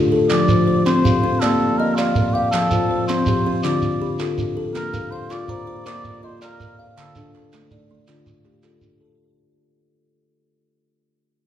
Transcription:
0.00 0.31 D4 medium
0.00 0.12 F4 medium
0.00 0.12 G4 medium
0.00 0.11 A4 medium
0.12 0.49 A4 medium
0.29 0.68 F3 medium
0.29 0.82 D5 loud
0.29 clap medium
0.29 shekere medium
0.48 1.05 F4 medium
0.48 0.66 C5 medium
0.48 shekere medium
0.68 1.23 C5 medium
0.86 1.22 C4 medium
0.86 1.23 C4 medium
0.86 1.42 C5 medium
0.86 clap soft
0.86 shekere medium
1.05 1.61 G4 medium
1.05 1.61 F5 medium
1.05 shekere medium
1.23 1.42 C4 medium
1.23 1.61 G4 medium
1.40 1.78 A#3 medium
1.40 1.79 A#3 medium
1.40 1.79 A4 medium
1.40 1.97 D5 medium
1.40 clap medium
1.40 shekere medium
1.78 2.16 A#3 medium
1.78 1.97 A#4 medium
1.78 2.35 D#5 medium
1.95 2.34 F4 medium
1.95 2.35 D5 medium
1.95 2.34 F5 medium
1.95 clap soft
1.95 shekere medium
2.15 2.53 A#4 medium
2.15 shekere medium
2.33 2.50 G4 medium
2.33 2.72 F5 medium
2.51 2.90 F3 medium
2.51 2.91 F3 medium
2.51 3.04 A4 medium
2.51 clap medium
2.51 shekere medium
2.71 3.28 F4 medium
2.71 2.89 C5 medium
2.71 shekere medium
2.91 3.46 C5 medium
3.08 3.46 C4 medium
3.08 3.45 C4 medium
3.08 3.60 C5 medium
3.08 clap soft
3.08 shekere medium
3.26 3.83 G4 medium
3.26 3.83 F5 medium
3.26 shekere medium
3.46 3.65 C4 medium
3.46 3.83 G4 medium
3.63 4.02 D3 medium
3.63 4.20 D4 medium
3.63 4.19 F4 medium
3.63 4.15 D5 medium
3.63 clap medium
3.63 shekere medium
3.82 shekere medium
4.01 4.39 D3 medium
4.01 4.57 G4 medium
4.19 4.57 F4 medium
4.19 4.56 A4 medium
4.19 clap soft
4.19 shekere medium
4.38 4.76 D4 medium
4.38 shekere medium
4.57 4.94 A4 medium
4.75 5.12 A#3 medium
4.75 5.13 A#3 medium
4.75 5.12 A#4 medium
4.75 clap soft
4.75 shekere medium
4.94 5.50 A#4 medium
4.94 5.11 F5 medium
4.94 shekere medium
5.11 5.33 C5 medium
5.11 5.68 F5 medium
5.30 5.66 F4 medium
5.30 5.68 F4 medium
5.30 5.85 D5 loud
5.30 clap soft
5.30 shekere medium
5.48 6.05 C5 medium
5.48 6.05 A#5 medium
5.48 shekere medium
5.67 6.05 F4 medium
5.67 6.23 C5 medium
5.86 6.24 A#3 medium
5.86 6.42 A#4 medium
5.86 6.21 D5 loud
5.86 6.41 D5 medium
5.86 clap medium
5.86 shekere medium
6.04 shekere medium
6.23 6.60 F4 medium
6.23 6.41 C5 medium
6.23 6.79 D#5 medium
6.42 6.77 A#4 medium
6.42 6.79 D5 medium
6.42 6.78 F5 medium
6.42 clap soft
6.42 shekere medium
6.60 6.98 A#4 medium
6.60 shekere medium
6.79 7.16 F5 medium
6.97 7.34 D3 medium
6.97 7.35 D3 medium
6.97 7.37 A4 medium
6.97 clap medium
6.97 shekere medium
7.15 7.71 D4 medium
7.15 7.33 A4 medium
7.15 clap soft
7.15 shekere medium
7.35 7.90 A4 medium
7.35 clap soft
7.53 7.90 A3 medium
7.53 clap soft
7.53 shekere medium
7.71 8.27 D#4 medium
7.71 8.27 D5 medium
7.71 shekere medium
7.91 8.45 D#3 medium
7.91 8.27 A3 medium
8.07 8.45 D3 medium
8.07 8.64 D4 medium
8.07 8.62 F4 medium
8.07 clap medium
8.07 shekere medium
8.26 clap soft
8.26 shekere medium
8.45 8.82 A3 medium
8.45 9.00 G4 medium
8.45 clap soft
8.63 9.00 F4 medium
8.63 8.99 A4 medium
8.63 clap soft
8.63 shekere medium
8.81 9.19 D4 medium
8.81 shekere medium
9.00 9.37 A4 medium

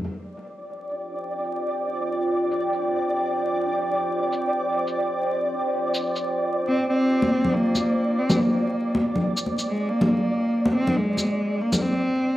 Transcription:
0.00 11.78 F4 medium
0.00 11.78 C5 medium
0.00 11.82 D5 medium
0.00 11.78 G5 medium
0.89 shaker medium
1.44 shaker soft
2.51 shaker medium
2.73 shaker soft
4.32 shaker medium
4.87 shaker soft
5.94 shaker medium
6.16 shaker soft
6.68 6.88 C4 loud
6.90 7.55 C4 loud
7.22 high conga medium
7.45 low conga medium
7.54 8.20 A#3 loud
7.75 high conga medium
7.75 shaker medium
8.18 8.41 C4 medium
8.30 high conga medium
8.30 low conga medium
8.30 shaker soft
8.39 9.25 A#3 medium
8.95 high conga medium
9.16 low conga medium
9.37 shaker medium
9.46 high conga medium
9.58 shaker soft
9.68 9.91 G#3 medium
9.89 10.74 A#3 loud
10.01 high conga medium
10.01 low conga medium
10.65 high conga medium
10.75 10.98 C4 loud
10.87 low conga medium
10.97 11.63 G#3 loud
11.17 high conga medium
11.17 shaker medium
11.61 11.84 A#3 medium
11.72 high conga medium
11.72 low conga medium
11.72 shaker soft
11.82 12.37 C4 medium

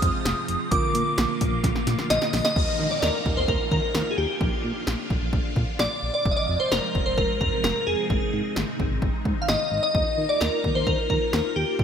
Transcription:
0.00 0.11 F2 loud
0.00 0.70 G#2 medium
0.00 0.70 C3 medium
0.00 2.52 F3 medium
0.00 0.68 C4 medium
0.00 0.70 C4 medium
0.00 0.68 F4 medium
0.00 0.70 F4 medium
0.00 0.68 G#4 medium
0.00 0.74 D#6 medium
0.00 kick medium
0.00 closed hi-hat medium
0.25 0.34 F1 loud
0.25 snare loud
0.25 closed hi-hat medium
0.48 0.57 F1 loud
0.48 closed hi-hat medium
0.71 0.80 A#1 loud
0.71 2.54 A#2 medium
0.71 2.53 D3 medium
0.71 2.54 D3 medium
0.71 2.54 A#3 medium
0.71 2.53 F4 medium
0.71 2.54 F4 medium
0.71 2.53 A#4 medium
0.71 2.06 D6 medium
0.71 kick loud
0.71 closed hi-hat medium
0.95 1.03 A#2 loud
0.95 closed hi-hat medium
1.18 1.26 A#1 loud
1.18 snare loud
1.18 closed hi-hat medium
1.41 1.49 A#1 loud
1.41 kick medium
1.41 closed hi-hat medium
1.52 1.61 A#1 loud
1.64 1.72 A#1 loud
1.64 kick loud
1.64 snare medium
1.64 closed hi-hat medium
1.76 snare medium
1.87 1.95 A#2 loud
1.87 snare medium
1.87 closed hi-hat medium
1.99 snare medium
2.10 2.18 A#1 loud
2.10 2.43 D#5 loud
2.10 snare medium
2.10 closed hi-hat medium
2.22 snare medium
2.33 2.42 A#1 loud
2.33 snare loud
2.33 open hi-hat medium
2.45 2.92 D#5 loud
2.45 snare loud
2.56 2.65 D#2 loud
2.56 6.22 A#2 medium
2.56 4.39 D#3 medium
2.56 6.22 F3 medium
2.56 4.39 D#4 medium
2.56 8.06 F4 medium
2.56 kick loud
2.56 downlifter medium
2.79 2.88 D#3 loud
2.91 3.03 D5 medium
3.02 3.11 D#2 loud
3.02 3.38 A#4 medium
3.02 snare loud
3.26 3.34 D#2 loud
3.26 kick medium
3.37 3.45 D#2 medium
3.37 3.42 C5 medium
3.48 3.57 D#2 loud
3.48 3.59 A#4 medium
3.48 kick loud
3.71 3.80 D#3 medium
3.71 4.08 A#4 medium
3.71 kick medium
3.95 4.03 D#2 loud
3.95 snare loud
4.11 4.18 G#4 medium
4.18 4.26 D#2 loud
4.18 4.61 G4 medium
4.41 4.49 A#1 loud
4.41 6.24 D3 medium
4.41 6.24 D4 medium
4.41 kick loud
4.64 4.72 A#2 medium
4.87 4.95 A#1 loud
4.87 snare loud
5.10 5.19 A#1 loud
5.10 kick medium
5.22 5.30 A#1 loud
5.33 5.41 A#1 loud
5.33 kick loud
5.56 5.65 A#2 loud
5.56 kick medium
5.79 5.88 A#1 loud
5.79 6.13 D5 loud
5.79 snare loud
6.03 6.11 A#1 medium
6.14 6.32 D5 medium
6.26 6.34 F1 loud
6.26 9.91 G#2 medium
6.26 9.91 C3 medium
6.26 8.08 F3 medium
6.26 9.91 C4 medium
6.26 kick loud
6.31 6.37 D#5 medium
6.37 6.61 D5 loud
6.49 6.57 F2 loud
6.60 6.72 C5 medium
6.71 6.80 F1 loud
6.71 7.04 A#4 medium
6.71 snare loud
6.95 7.03 F1 loud
6.95 kick medium
7.06 7.15 F1 loud
7.06 7.11 C5 medium
7.18 7.26 F1 loud
7.18 7.28 A#4 medium
7.18 kick loud
7.41 7.49 F2 loud
7.41 7.63 A#4 medium
7.41 kick medium
7.64 7.72 F1 loud
7.64 7.88 A#4 medium
7.64 snare loud
7.87 7.95 F1 medium
7.87 8.30 G#4 medium
8.10 8.18 G#1 loud
8.10 11.76 D#3 medium
8.10 11.76 D#4 medium
8.10 kick loud
8.33 8.42 G#2 loud
8.56 8.65 G#1 loud
8.56 snare loud
8.80 8.88 G#1 loud
8.80 kick medium
8.91 8.99 G#1 medium
9.02 9.11 G#1 loud
9.02 kick loud
9.25 9.34 G#2 medium
9.25 kick medium
9.42 9.49 F5 medium
9.48 9.57 G#1 medium
9.48 9.82 D#5 loud
9.48 snare loud
9.72 9.80 G#1 medium
9.83 10.31 D#5 loud
9.95 10.03 D#2 loud
9.95 11.77 A#2 medium
9.95 11.84 F3 medium
9.95 11.84 F4 medium
9.95 kick loud
10.18 10.26 D#3 loud
10.29 10.41 D5 loud
10.40 10.49 D#2 loud
10.40 10.76 A#4 medium
10.40 snare loud
10.64 10.72 D#2 loud
10.64 kick medium
10.75 10.84 D#2 medium
10.75 10.87 C5 medium
10.87 10.95 D#2 loud
10.87 11.09 A#4 medium
10.87 kick loud
11.10 11.18 D#3 loud
11.10 11.57 A#4 medium
11.10 kick medium
11.33 11.42 D#2 loud
11.33 snare loud
11.56 11.65 D#2 loud
11.56 11.84 G4 medium
11.79 11.84 A#1 loud
11.79 11.84 A#2 medium
11.79 11.84 D3 medium
11.79 11.84 D4 medium
11.79 kick loud

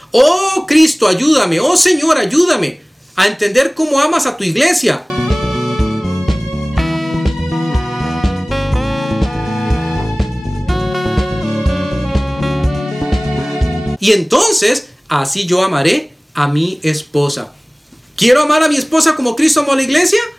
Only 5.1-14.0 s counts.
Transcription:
5.10 6.51 D3 medium
5.10 6.48 F#3 medium
5.10 6.49 A3 medium
5.10 6.49 B3 medium
5.10 5.30 F#4 loud
5.10 6.49 F#4 medium
5.10 6.00 D5 loud
5.10 6.00 D6 loud
5.18 5.27 B2 medium
5.18 closed hi-hat medium
5.28 6.27 A4 loud
5.28 kick loud
5.28 snare loud
5.41 5.51 B1 loud
5.41 closed hi-hat medium
5.54 5.72 B2 loud
5.54 open hi-hat medium
5.67 closed hi-hat soft
5.79 5.97 A2 medium
5.79 kick loud
5.79 closed hi-hat medium
5.90 closed hi-hat soft
6.04 6.21 F#2 medium
6.04 6.76 C#5 medium
6.04 6.76 C#6 loud
6.04 open hi-hat medium
6.15 closed hi-hat soft
6.28 6.46 A1 loud
6.28 kick loud
6.28 snare loud
6.40 closed hi-hat medium
6.52 6.77 D2 medium
6.52 open hi-hat medium
6.63 closed hi-hat medium
6.75 6.95 E2 loud
6.75 8.68 D3 medium
6.75 8.68 E3 medium
6.75 8.68 G3 medium
6.75 8.69 B3 medium
6.75 6.84 D4 medium
6.75 7.23 E4 loud
6.75 8.69 B4 medium
6.75 8.69 B5 loud
6.75 kick loud
6.75 closed hi-hat medium
6.84 8.72 E4 medium
6.84 closed hi-hat soft
7.02 open hi-hat medium
7.14 7.23 E3 loud
7.14 closed hi-hat medium
7.25 kick loud
7.25 snare loud
7.37 7.47 E2 medium
7.37 closed hi-hat soft
7.49 7.74 E3 loud
7.49 8.45 B3 loud
7.49 open hi-hat medium
7.63 closed hi-hat soft
7.74 8.02 B2 loud
7.74 kick loud
7.74 closed hi-hat medium
7.86 closed hi-hat soft
7.99 8.18 E2 loud
7.99 open hi-hat medium
8.10 closed hi-hat soft
8.24 8.42 F#2 medium
8.24 kick loud
8.24 snare loud
8.36 closed hi-hat medium
8.48 8.73 G1 loud
8.48 8.72 C#4 loud
8.48 open hi-hat medium
8.59 closed hi-hat medium
8.71 8.91 A1 loud
8.71 10.64 C#3 medium
8.71 10.64 E3 medium
8.71 10.64 A3 medium
8.71 10.65 B3 medium
8.71 9.27 C#4 loud
8.71 10.65 E4 medium
8.71 10.65 A4 loud
8.71 10.64 A5 loud
8.71 kick loud
8.71 closed hi-hat medium
8.84 closed hi-hat medium
8.97 open hi-hat medium
9.11 9.19 A2 loud
9.11 closed hi-hat soft
9.22 10.21 B3 loud
9.22 kick loud
9.22 snare loud
9.32 9.43 A1 loud
9.32 closed hi-hat soft
9.45 9.72 A2 loud
9.45 open hi-hat medium
9.58 closed hi-hat soft
9.70 9.97 E2 medium
9.70 kick loud
9.70 closed hi-hat medium
9.81 closed hi-hat soft
9.95 10.13 A1 loud
9.95 open hi-hat medium
10.06 closed hi-hat soft
10.19 10.37 B1 medium
10.19 kick loud
10.19 snare loud
10.32 closed hi-hat medium
10.44 10.62 G1 loud
10.44 open hi-hat medium
10.55 closed hi-hat medium
10.66 10.86 A1 loud
10.66 12.35 D3 medium
10.66 12.35 F#3 medium
10.66 12.36 A3 medium
10.66 10.74 E4 medium
10.66 10.91 F#4 loud
10.66 12.36 C#5 medium
10.66 12.36 C#5 loud
10.66 12.36 C#6 loud
10.66 kick loud
10.66 closed hi-hat medium
10.75 12.39 F#4 medium
10.79 closed hi-hat medium
10.93 11.45 F#4 loud
10.93 open hi-hat medium
11.06 11.14 A2 loud
11.06 closed hi-hat soft
11.17 kick loud
11.17 snare loud
11.29 11.39 A1 loud
11.29 closed hi-hat soft
11.41 11.60 A2 medium
11.41 11.67 D4 loud
11.41 open hi-hat medium
11.54 closed hi-hat soft
11.66 11.84 F#2 loud
11.66 12.06 D4 loud
11.66 kick loud
11.66 closed hi-hat medium
11.76 closed hi-hat soft
11.91 12.09 B1 loud
11.91 open hi-hat medium
12.01 12.40 C#4 loud
12.01 closed hi-hat soft
12.15 12.33 C#2 loud
12.15 kick loud
12.15 snare loud
12.27 closed hi-hat medium
12.37 12.76 D2 loud
12.37 13.97 D3 medium
12.37 13.97 F#3 medium
12.37 13.97 A3 medium
12.37 13.97 C#4 medium
12.37 12.45 F4 medium
12.37 13.97 F#4 loud
12.37 13.97 F#5 loud
12.37 open hi-hat medium
12.42 12.68 C#4 loud
12.42 13.97 F#4 medium
12.50 closed hi-hat medium
12.63 12.89 D4 loud
12.63 kick loud
12.63 closed hi-hat medium
12.74 closed hi-hat medium
12.88 13.97 A3 loud
12.88 open hi-hat medium
13.01 13.10 D3 loud
13.01 closed hi-hat soft
13.12 kick loud
13.12 snare loud
13.24 13.39 D2 loud
13.24 closed hi-hat soft
13.36 13.55 D3 loud
13.36 open hi-hat medium
13.50 closed hi-hat medium
13.61 13.79 E2 loud
13.61 kick loud
13.61 closed hi-hat medium
13.73 closed hi-hat soft
13.86 13.97 D2 loud
13.86 open hi-hat medium

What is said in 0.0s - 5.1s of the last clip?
Oh Cristo, ayúdame. Oh Señor, ayúdame a entender cómo amas a tu iglesia.